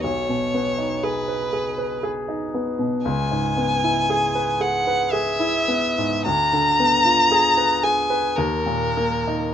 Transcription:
<<
  \new Staff \with { instrumentName = "Violin" } { \time 3/4 \key gis \minor \tempo 4 = 58 cis''4 b'4 r4 | gis''4. fis''8 e''4 | ais''4. aes''8 ais'4 | }
  \new Staff \with { instrumentName = "Grand piano" } { \time 3/4 \key gis \minor b,,16 b,16 b16 dis'16 gis'16 b'16 gis'16 b'16 gis'16 dis'16 b16 b,16 | cis,16 gis,16 b16 e'16 gis'16 b'16 gis'16 b'16 gis'16 e'16 b16 gis,16 | d,16 d16 b16 f'16 aes'16 b'16 aes'16 b'16 dis,16 ais,16 ais16 dis'16 | }
>>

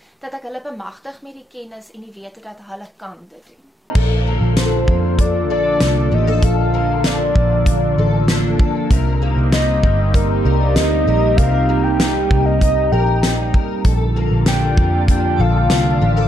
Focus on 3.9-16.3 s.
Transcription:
<<
  \new Staff \with { instrumentName = "Soft synth lead" } { \time 4/4 \key bes \major \tempo 4 = 97 r4 c''4 d''8 d''4 ees''8 | f''4 d''2~ d''8 r8 | r4 ees''4 bes'8. d''16 ees''4 | f''8. g''4 ees''16 ees''8 g''4 r8 |
r4 g''4 g''8 f''4. | }
  \new Staff \with { instrumentName = "Synth texture" } { \time 4/4 \key bes \major r1 | r1 | r1 | r1 |
r8 r32 d''2.~ d''16 r32 | }
  \new Staff \with { instrumentName = "Twelve-string acoustic guitar" } { \time 4/4 \key bes \major a'8 bes8 d'8 bes8 d'8 a'4 g'16 a'16 | a'8 bes8 d'8 bes8 d'8 a'8 d'8 a'8 | <c bes'>8 bes8 ees'8 bes8 ees'8 bes'8 ees'8 bes'8 | <c bes'>8 bes8 ees'8 bes8 ees'8 bes'8 ees'8 bes'8 |
a'8 bes8 d'8 bes8 d'8 a'8 d'8 g'16 a'16 | }
  \new Staff \with { instrumentName = "Analog synth pad" } { \time 4/4 \key bes \major <d f bes f' a'>1~ | <d f bes f' a'>1 | <g c' ees' g'>1~ | <g c' ees' g'>1 |
<d f bes f' a'>1 | }
  \new Staff \with { instrumentName = "Picked electric bass" } { \clef bass \time 4/4 \key bes \major bes,,8. bes,,8. f,4 bes,,8 c,8 a,,8 | bes,,4. bes,,4 a,,4 r8 | c,8. c,8. g,,4 c,8 d,8 bes,,8 | c,4. c,4 bes,,4 r8 |
bes,,8. bes,,8. f,4 bes,,8 c,8 a,,8 | }
  \new DrumStaff \with { instrumentName = "Drums" } \drummode { \time 4/4 <cymc bd>4 <hh sn>8 bd8 <hh bd>4 <hh sn>4 | <hh bd>4 <hh sn>8 bd8 <hh bd>4 <hh sn>8 bd8 | <hh bd>4 <hh sn>8 bd8 <hh bd>4 <hh sn>4 | <hh bd>4 <hh sn>8 bd8 <hh bd>4 <hh sn>8 bd8 |
<hh bd>4 <hh sn>8 bd8 <hh bd>4 <hh sn>4 | }
>>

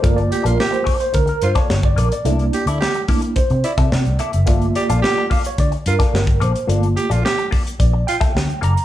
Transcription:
<<
  \new Staff \with { instrumentName = "Tine electric piano" } { \time 4/4 \key g \dorian \tempo 4 = 108 bes'16 d''8 bes'8 c''8 c''16 bes'16 bes'16 c''16 cis''8 d''16 bes'16 d''16~ | d''8. r4 r16 c''8 d''4 e''8~ | e''8 d''4 f''16 cis''16 d''8 bes'4 c''8 | r2 d''8 g''4 bes''8 | }
  \new Staff \with { instrumentName = "Tine electric piano" } { \time 4/4 \key g \dorian <a bes f'>4. r2 r8 | <a bes d' e'>8 r4 <a bes d' e'>8 r2 | <a bes f'>4. r2 r8 | <a bes f'>8 r2. r8 | }
  \new Staff \with { instrumentName = "Clean electric guitar" } { \time 4/4 \key g \dorian <bes f' a' d''>16 r8 <bes f' a' d''>16 r8 <bes f' a' d''>16 r4 <bes f' a' d''>16 r8 <bes f' a' d''>16 r16 | <bes e' a' d''>16 r8 <bes e' a' d''>16 r8 <bes e' a' d''>16 r4 <bes e' a' e''>16 r8 <bes e' a' d''>16 r16 | <bes f' a' d''>16 r8 <bes f' a' d''>16 r8 <bes f' a' d''>16 r4 <bes f' a' d''>16 r8 <bes f' a' d''>16 r16 | <bes f' a' d''>16 r8 <bes f' a' d''>16 r8 <bes f' a' d''>16 r4 <bes f' a' e''>16 r8 <bes f' a' d''>16 r16 | }
  \new Staff \with { instrumentName = "Tenor saxophone" } { \time 4/4 \key g \dorian r8 g'16 f'16 g'8 r4 f'16 r4 r16 | r8 g'16 e'16 g'8 r4 e'16 r4 r16 | r8 g'16 f'16 g'8 r4 f'16 r4 r16 | r8 g'16 f'16 g'8 r4 f'16 r4 r16 | }
  \new Staff \with { instrumentName = "Fingered electric bass" } { \clef bass \time 4/4 \key g \dorian g,,8 r16 bes,,16 r4 d,16 r16 g,16 r16 g,,8 bes,,16 r16 | c,8 r16 d,16 r4 r16 c16 r16 c16 c16 c,16 r16 fis,,16 | g,,8 r16 bes,,16 r4 d,16 r16 g,16 r16 g,,8 bes,,16 r16 | g,,8 r16 bes,,16 r4 bes,,8 r8 d,16 r16 fis,,16 r16 | }
  \new DrumStaff \with { instrumentName = "Drums" } \drummode { \time 4/4 <hh bd>16 hh16 hh16 hh16 sn16 hh16 <hho bd>16 hh16 <hh bd>16 hh16 hh16 <hh bd sn>16 sn16 bd16 hh16 hh16 | hh16 hh16 hh16 hh16 sn16 hh16 <hho bd>16 hh16 <hh bd>16 hh16 hh16 <hh bd>16 sn16 hh16 hh16 hh16 | <hh bd>16 hh16 hh16 hh16 sn8 <hho bd>16 hh16 <hh bd>16 hh16 hh16 <hh bd sn>16 sn16 <hh bd>16 hh16 hh16 | hh16 hh16 hh16 hh16 sn16 hh16 <hho bd>16 hh16 <hh bd>8 hh16 <hh bd sn>16 sn16 hh16 hh16 hh16 | }
>>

